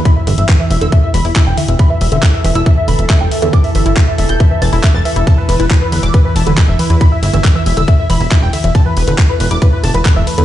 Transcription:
<<
  \new Staff \with { instrumentName = "Analog synth lead" } { \time 4/4 \key c \major \tempo 4 = 138 b''16 e''16 e''16 e''16 r16 e''16 e''16 e'''16 e''16 e''16 b''16 e''16 e''16 g''16 e''16 e''16 | b''16 e''16 e''16 e''16 r16 e''16 e''16 e'''16 e''16 e''16 b''16 e''16 e''16 g''16 e''16 e''16 | d'''16 e''16 e''16 e''16 r16 e''16 e''16 g'''16 e''16 e''16 a'''16 e''16 e''16 a'''16 e''16 e''16 | a''16 b'16 b'16 b'16 r16 b'16 b'16 d'''16 b'16 b'16 a''16 b'16 b'16 e''16 b'16 b'16 |
b''16 e''16 e''16 e''16 r16 e''16 e''16 e'''16 e''16 e''16 b''16 e''16 e''16 g''16 e''16 e''16 | a''16 b'16 b'16 b'16 r16 b'16 b'16 d'''16 b'16 b'16 a''16 b'16 b'16 e''16 b'16 b'16 | }
  \new Staff \with { instrumentName = "Ambient pad" } { \time 4/4 \key c \major <e e'>1 | a'1~ | a'1 | e'1~ |
e'1 | a1 | }
  \new Staff \with { instrumentName = "Synth arpeggio sound" } { \clef bass \time 4/4 \key c \major e'16 r16 d16 r16 e16 e16 r16 d16 r8 e16 e'16 e'16 r16 d16 r16 | e16 e16 r16 d16 r8 e16 e'16 e'16 r16 d16 r16 e16 e16 r16 d16 | r8 e16 e'16 e'16 r16 d16 r16 e16 e16 e16 e'16 r16 e16 e16 e'16 | r8 e16 e'16 e'16 r16 d16 e16 r16 e16 r16 d16 r8 e16 e'16 |
e'16 r16 d16 e16 r16 e16 r16 d16 r8 e16 e'16 e'16 r16 d16 e16 | r16 e16 r16 d16 r8 e16 e'16 e'16 r16 d16 e16 r16 e16 r16 d16 | }
  \new Staff \with { instrumentName = "Analog synth bass" } { \clef bass \time 4/4 \key c \major r8 g,,16 g,,16 r8 e,,16 e,,16 r8 e,,16 e,,16 r16 e,,16 r16 e,,16 | r8 e,,16 e,,16 r8 e,,16 e,,16 r8 e,,16 e,,16 r16 e,,16 r16 e,16 | r8 g,,16 g,,16 r8 e,,16 e,,16 r8 e,,16 e,,16 r16 e,,16 r16 e,,16 | r8 e,,16 e,,16 r8 e,,16 e,,16 r8 e,,16 e,,16 r16 e,,16 r16 e,16 |
r8 g,,16 g,,16 r8 e,,16 e,,16 r8 e,,16 e,,16 r16 e,,16 r16 e,,16 | r8 e,,16 e,,16 r8 e,,16 e,,16 r8 e,,16 e,,16 r16 e,,16 r16 e,16 | }
  \new DrumStaff \with { instrumentName = "Drums" } \drummode { \time 4/4 <hh bd>8 hho16 hh16 <hc hh bd>8 hho16 hh16 <hh bd>8 hho16 hho16 <hc hh bd>8 hho16 hh16 | <hh bd>8 hho16 hh16 <hc hh bd>8 hho16 hh16 <hh bd>8 hho16 hh16 <hc hh bd>8 hho16 hh16 | <hh bd>16 hho16 hho16 hh16 <hc hh bd>8 hho16 hh16 <hh bd>8 hho16 hho16 <hc hh bd>8 hho16 hh16 | <hh bd cymr>8 <hho cymr>16 hh16 <hc hh bd cymr>8 <hho cymr>16 hh16 <hh bd cymr>8 <hho cymr>16 hh16 <hc hh bd cymr>8 <hho cymr>16 hh16 |
<hh bd cymr>8 <hho cymr>16 hh16 <hc hh bd cymr>8 <hho cymr>16 hh16 <hh bd cymr>8 <hho cymr>16 hho16 <hc hh bd cymr>8 <hho cymr>16 hh16 | <hh bd cymr>8 <hho cymr>16 hh16 <hc hh bd cymr>8 <hho cymr>16 hh16 <hh bd cymr>8 <hho cymr>16 hh16 <hc hh bd cymr>8 <hho cymr>16 hh16 | }
>>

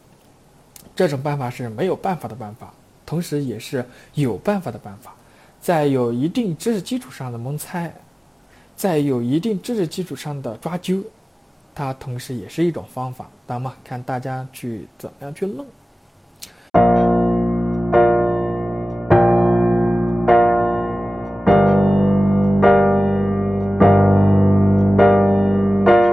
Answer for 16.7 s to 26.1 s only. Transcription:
<<
  \new Staff \with { instrumentName = "Grand piano" } { \time 4/4 \key bes \major \tempo 4 = 102 <f' bes' d'' f''>4. r8 <f' bes' d'' f''>4. r8 | <f' bes' d'' g''>4. r8 <f' bes' d'' f''>4. r8 | <g' bes' d'' f''>4. r8 <g' bes' d'' f''>4. r8 | <g' bes' d'' f''>4. r8 <g' bes' d'' f''>4. <f' bes' d'' f''>8 | }
  \new Staff \with { instrumentName = "Grand piano" } { \clef bass \time 4/4 \key bes \major <bes,, bes,>1 | <bes,, bes,>1 | <g,, g,>1 | <g,, g,>2.~ <g,, g,>8 r8 | }
>>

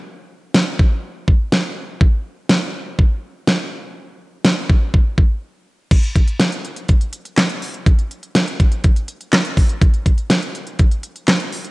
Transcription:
\new DrumStaff \with { instrumentName = "Drums" } \drummode { \time 4/4 \tempo 4 = 123 r4 sn8 bd8 r8 bd8 sn4 | bd4 sn4 bd4 sn4 | r4 sn8 bd8 bd8 bd8 r4 | <cymc hh bd>16 hh16 <hh bd>16 hh16 <hh sn>16 hh16 hh16 hh16 <hh bd>16 hh16 hh16 hh16 <hc hh sn>16 hh16 hho16 hh16 |
<hh bd>16 hh16 hh16 hh16 <hh sn>16 hh16 <hh bd>16 hh16 <hh bd>16 hh16 hh16 hh16 <hc hh sn>16 hh16 <hho bd>16 hh16 | <hh bd>16 hh16 <hh bd>16 hh16 <hh sn>16 hh16 hh16 hh16 <hh bd>16 hh16 hh16 hh16 <hc hh sn>16 hh16 hho16 hh16 | }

